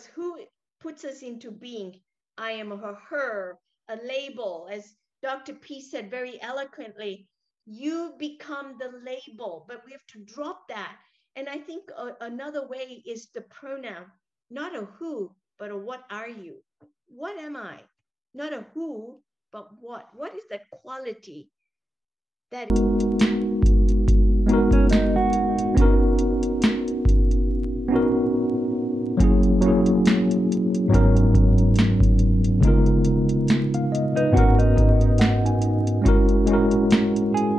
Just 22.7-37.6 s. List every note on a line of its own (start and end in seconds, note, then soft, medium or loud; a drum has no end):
22.70 23.67 G#3 medium
22.70 23.68 B3 medium
22.70 23.69 D#4 medium
22.70 23.69 F#4 medium
22.70 23.70 A#4 medium
22.76 closed hi-hat medium
23.00 closed hi-hat soft
23.19 snare loud
23.19 closed hi-hat medium
23.63 kick loud
23.63 closed hi-hat medium
23.89 closed hi-hat soft
24.08 kick medium
24.08 closed hi-hat medium
24.46 25.50 G#3 medium
24.46 25.51 B3 medium
24.46 25.51 D#4 medium
24.46 closed hi-hat soft
24.52 25.52 F#4 medium
24.52 25.53 A#4 loud
24.71 24.90 C#4 medium
24.71 kick medium
24.71 closed hi-hat soft
24.89 25.15 D#4 medium
24.89 snare loud
24.89 closed hi-hat medium
25.16 25.74 F#4 medium
25.33 closed hi-hat medium
25.58 closed hi-hat medium
25.74 27.10 B3 medium
25.74 27.11 C#4 medium
25.74 25.85 D4 medium
25.74 kick loud
25.74 closed hi-hat medium
25.80 27.12 F#4 medium
25.80 27.13 A#4 loud
25.84 27.15 D#4 medium
26.19 closed hi-hat medium
26.43 closed hi-hat medium
26.62 snare loud
26.62 closed hi-hat medium
26.88 closed hi-hat soft
27.05 kick medium
27.05 closed hi-hat medium
27.31 closed hi-hat soft
27.88 28.92 B3 medium
27.88 28.93 C#4 medium
27.88 28.94 D#4 medium
27.94 28.95 F#4 medium
27.94 28.96 A#4 medium
29.17 29.53 F#3 medium
29.17 29.54 A#3 medium
29.17 29.55 C#4 medium
29.17 kick medium
29.17 closed hi-hat medium
29.22 29.56 E4 medium
29.22 29.57 G#4 loud
29.43 closed hi-hat soft
29.61 30.89 F#3 medium
29.61 30.91 A#3 medium
29.61 30.91 C#4 medium
29.61 closed hi-hat medium
29.66 30.93 E4 medium
29.66 30.94 G#4 medium
29.86 closed hi-hat soft
30.06 snare loud
30.06 closed hi-hat medium
30.31 closed hi-hat soft
30.52 closed hi-hat medium
30.75 closed hi-hat soft
30.88 32.28 G#2 medium
30.88 32.29 F#3 medium
30.88 32.30 B3 medium
30.92 32.30 C#4 medium
30.92 32.31 D#4 medium
30.92 32.32 A#4 loud
30.92 kick medium
30.92 closed hi-hat medium
31.17 closed hi-hat medium
31.35 kick medium
31.35 closed hi-hat soft
31.58 closed hi-hat soft
31.76 snare loud
31.76 closed hi-hat medium
32.00 kick medium
32.00 closed hi-hat soft
32.19 closed hi-hat medium
32.44 closed hi-hat medium
32.61 32.96 C#3 medium
32.61 32.97 G#3 medium
32.61 32.98 B3 medium
32.61 kick loud
32.61 closed hi-hat medium
32.65 32.99 D#4 medium
32.65 32.99 F4 medium
32.65 33.00 A#4 medium
32.86 closed hi-hat soft
33.05 closed hi-hat medium
33.29 closed hi-hat soft
33.48 snare loud
33.48 closed hi-hat medium
33.74 33.91 F5 medium
33.74 closed hi-hat soft
33.92 34.15 D#5 medium
33.92 closed hi-hat medium
34.16 34.33 D#4 medium
34.16 34.57 B4 medium
34.16 closed hi-hat soft
34.32 35.71 G#2 medium
34.32 35.72 B3 medium
34.32 35.73 C#4 medium
34.32 34.57 F#4 medium
34.36 35.73 D#4 medium
34.36 35.74 F#4 medium
34.36 35.75 A#4 loud
34.36 kick medium
34.36 closed hi-hat medium
34.59 35.83 D#4 medium
34.59 closed hi-hat medium
34.76 35.16 D#5 medium
34.76 kick medium
34.76 closed hi-hat soft
35.01 closed hi-hat soft
35.18 35.43 F#5 medium
35.18 snare loud
35.18 closed hi-hat medium
35.46 36.02 G#5 medium
35.46 closed hi-hat soft
35.62 closed hi-hat medium
35.87 closed hi-hat medium
36.02 36.38 G#3 medium
36.02 36.39 C#4 medium
36.02 36.40 E4 medium
36.02 kick medium
36.06 36.41 F#4 medium
36.06 36.42 A#4 loud
36.06 closed hi-hat medium
36.29 closed hi-hat soft
36.46 37.58 G#3 medium
36.46 37.58 C#4 medium
36.46 37.58 E4 medium
36.46 closed hi-hat medium
36.52 37.58 F#4 medium
36.52 37.58 A#4 medium
36.71 closed hi-hat soft
36.91 snare loud
36.91 closed hi-hat medium
37.16 closed hi-hat soft
37.34 37.58 G#4 medium
37.34 closed hi-hat medium